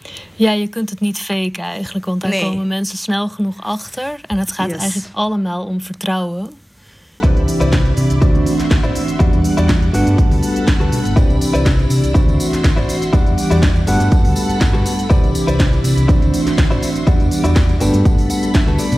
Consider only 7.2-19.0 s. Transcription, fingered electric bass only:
\new Staff \with { instrumentName = "Fingered electric bass" } { \clef bass \time 4/4 \key g \major \tempo 4 = 122 c,16 c,16 r16 c,8 r16 c16 c,16 r16 d,16 r8 d,16 a,,16 r8 | e,16 e,16 r16 e,8 r16 g,,16 g,16 r16 d,16 r8. d,16 b,16 g,,16 | c,16 c,16 r16 c,8 r16 c16 c,16 r16 d,16 r8 d,16 a,,16 r8 | e,16 e,16 r16 e,8 r16 g,,16 g,16 r16 d,16 r8 g,16 g,,16 r8 |
c,16 c,16 r16 c,8 r16 c16 c,16 r16 d,16 r8 d,16 a,,16 r8 | e,16 e,16 r16 e,8 r16 g,,16 g,16 r4 r16 d,16 r16 b,16 | }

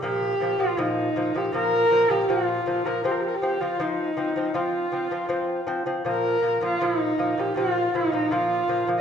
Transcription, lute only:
\new Staff \with { instrumentName = "Lute" } { \clef bass \time 4/4 \tempo 4 = 80 <bes, f>8 <bes, f>16 <bes, f>16 <bes, f>8 <bes, f>16 <bes, f>16 <bes, f>8 <bes, f>16 <bes, f>16 <bes, f>8 <bes, f>16 <bes, f>16 | <f c'>8 <f c'>16 <f c'>16 <f c'>8 <f c'>16 <f c'>16 <f c'>8 <f c'>16 <f c'>16 <f c'>8 <f c'>16 <f c'>16 | <bes, f>8 <bes, f>16 <bes, f>16 <bes, f>8 <bes, f>16 <bes, f>16 <bes, f>8 <bes, f>16 <bes, f>16 <bes, f>8 <bes, f>16 <bes, f>16 | }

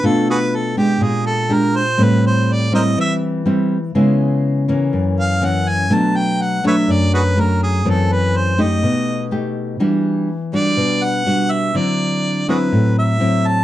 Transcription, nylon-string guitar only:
\new Staff \with { instrumentName = "Nylon-string guitar" } { \time 4/4 \key b \phrygian \tempo 4 = 123 << { <a d' f'>4. <aes d' g'>4. <aes d' g'>8 r8 | <g c' e'>4. <g c' e'>4. <g c' e'>8 r8 | <gis b e'>4. <e bes cis'>4. <e ais cis'>4 | <fis a d'>4. <fis a d'>4. <fis a d'>4 |
<e a c'>4. <a ees' g'>4. <a dis' g'>4 | <g d' fis'>4 r8 <g d' fis'>4. <g d' fis'>4 | <fis c' e'>4. <fis c' e'>4. <fis c' e'>4 | } \\ { b,2 bes,2 | a,2 e2 | cis2 fis,2 | b,2 fis,2 |
fis,2 b,2 | e2 b,2 | d2 a,2 | } >> }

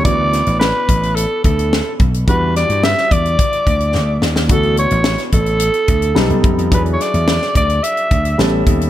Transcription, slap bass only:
\new Staff \with { instrumentName = "Slap bass" } { \clef bass \time 4/4 \key d \major \tempo 4 = 108 d,8. a,,8 r16 a,,8. r16 d,8. r16 b,,8 | e,8. g,8 r16 e,8 r8 d,8 d,8 ees,8 | d,8. a,,8 r16 a,,8. r16 d,8 b,,16 b,,16 fis,16 f,16 | e,8 r16 e,8 r16 d,8 r8 d,8 a,,8 ees,8 | }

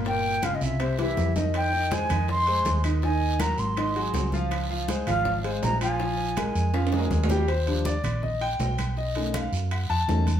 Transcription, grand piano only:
<<
  \new Staff \with { instrumentName = "Grand piano" } { \time 4/4 \key ees \major \tempo 4 = 162 <bes, bes bes'>4 <des des' f'>4 <c c' c''>8 <e e' g'>4 <ees ees' ees''>8~ | <ees ees' ees''>8 <ees ees' ees''>8 <aes aes' c''>8 <ees ees' ees''>4 <aes aes' c''>4 <ees ees' ees''>8 | <ees ees' ees''>4 <ges ges' bes'>4 <ees ees' ees''>8 <ges ges' aes'>4 <f f' f''>8~ | <f f' f''>8 <f f' f''>8 <aes aes' c''>8 <f f' f''>4 <aes aes' c''>4 <f f' f''>8 |
<f f' f''>4 <aes aes' bes'>4 <f f' f''>8 <aes aes' bes'>4 <g g' g''>8 | c''4 d''4 ees''8 g''4. | dis''4 f''4 fis''8 a''4. | }
  \new Staff \with { instrumentName = "Grand piano" } { \time 4/4 \key ees \major r1 | r1 | r1 | r1 |
r1 | r8 <f g d'>8 r2. | r8 <dis a des'>8 r2 <dis a des'>8 r8 | }
>>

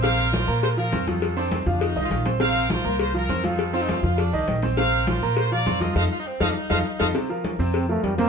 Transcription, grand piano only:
\new Staff \with { instrumentName = "Grand piano" } { \time 4/4 \key bes \major \tempo 4 = 203 <c c' c''>4 <f f' f''>8 <bes bes' bes''>4 <f f' f''>8 <c' c'' c'''>8 <f f' f''>8~ | <f f' f''>8 <c' c'' c'''>4 <f f' f''>4 <ees ees' ees''>4 <c' c'' c'''>8 | <c c' c''>4 <f f' f''>8 <bes bes' bes''>4 <f f' f''>8 <c' c'' c'''>8 <f f' f''>8~ | <f f' f''>8 <c' c'' c'''>4 <f f' f''>4 <ees ees' ees''>4 <c' c'' c'''>8 |
<c c' c''>4 <f f' f''>8 <bes bes' bes''>4 <f f' f''>8 <c' c'' c'''>8 <f f' f''>8 | <ees' f' a'>8 r4 <ees' f' a'>8 r8 <ees' f' a'>8 r8 <ees' f' a'>8 | <c c' c''>8 <f f' bes'>4 <c c' c''>4 <f f' bes'>4 <c c' c''>8 | }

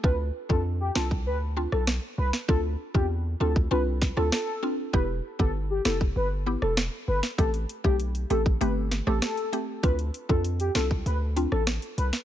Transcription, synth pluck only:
\new Staff \with { instrumentName = "Synth pluck" } { \time 4/4 \key d \dorian \tempo 4 = 98 <c' d' f'>16 r8 <c' d' f'>8. <c' d' f'>8 r8 <c' d' f'>16 r4 r16 | <c' d' f'>16 r8 <c' d' f'>8. <c' d' f'>8 <c' d' f'>8. <c' d' f'>8. <c' d' f'>8 | <b e' g'>16 r8 <b e' g'>8. <b e' g'>8 r8 <b e' g'>16 r4 r16 | <a c' g'>16 r8 <a c' g'>8. <a c' g'>8 <a c' g'>8. <a c' g'>8. <a c' g'>8 |
<c' d' f'>16 r8 <c' d' f'>8. <c' d' f'>8 r8 <c' d' f'>16 r4 r16 | }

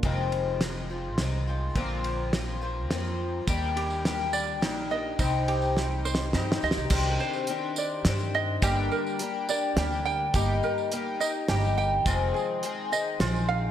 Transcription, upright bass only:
\new Staff \with { instrumentName = "Upright bass" } { \clef bass \time 3/4 \key ees \major \tempo 4 = 105 f,,2 c,4 | bes,,2 f,4 | ees,2 bes,,4 | c,2 g,8 d,16 c,16 |
c,8 r4. g,4 | g,,8 r4. d,4 | g,,8 r4. g,,4 | f,,8 r4. bes,,4 | }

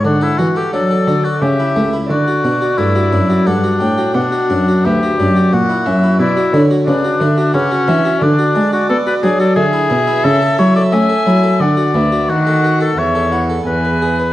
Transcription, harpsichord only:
<<
  \new Staff \with { instrumentName = "Harpsichord" } { \time 3/4 \key d \major \tempo 4 = 88 r16 a'16 fis'16 a'16 d'16 a'16 fis'16 a'16 r16 e'16 a16 e'16 | r16 fis'16 d'16 fis'16 a16 fis'16 d'16 fis'16 a'16 fis'16 d'16 fis'16 | r16 fis'16 d'16 fis'16 b16 fis'16 d'16 fis'16 r16 e'16 cis'16 e'16 | r16 fis'16 d'16 fis'16 b16 fis'16 d'16 fis'16 b'16 fis'16 d'16 fis'16 |
\key a \major r16 fis'16 d'16 fis'16 b16 fis'16 d'16 fis'16 r16 e'16 b16 e'16 | r16 a'16 e'16 a'16 cis'16 a'16 e'16 a'16 r16 fis'16 b16 fis'16 | r16 a'16 fis'16 a'16 r16 a'16 e'16 a'16 r16 b'16 gis'16 b'16 | }
  \new Staff \with { instrumentName = "Harpsichord" } { \clef bass \time 3/4 \key d \major d8 e8 fis8 d8 cis8 cis,8 | d8 b,8 g,8 fis,8 g,8 a,8 | b,8 fis,8 d,8 fis,8 ais,8 fis,8 | b,8 d8 cis8 d8 cis8 e8 |
\key a \major d8 gis8 r8 fis8 d8 b,8 | cis8 fis8 a8 fis8 d8 d,8 | dis4 e,4 e,4 | }
>>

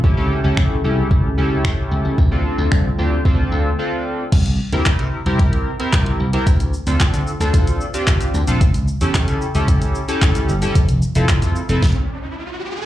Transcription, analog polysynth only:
\new Staff \with { instrumentName = "Analog polysynth" } { \time 4/4 \key d \minor \tempo 4 = 112 <cis' e' g' a'>16 <cis' e' g' a'>8 <cis' e' g' a'>8. <cis' e' g' a'>8. r16 <cis' e' g' a'>4. | r16 <c' d' f' a'>4 r16 <c' d' f' g'>8 <c' d' f' a'>8. r16 <c' d' f' a'>8. r16 | r8. <c' e' g' bes'>8. r16 <c' e' g' bes'>8. r16 <c' e' g' bes'>8. r16 <c' e' g' bes'>16 | r8. <c' d' f' a'>8. r16 <c' d' f' a'>8. r16 <c' d' f' g'>8. r16 <c' d' f' a'>16 |
r8. <cis' e' g' a'>8. r16 <cis' e' g' a'>8. r16 <cis' e' g' a'>8. r16 <cis' e' g' a'>16 | r8. <c' e' f' a'>8. r16 <c' e' f' a'>16 r2 | }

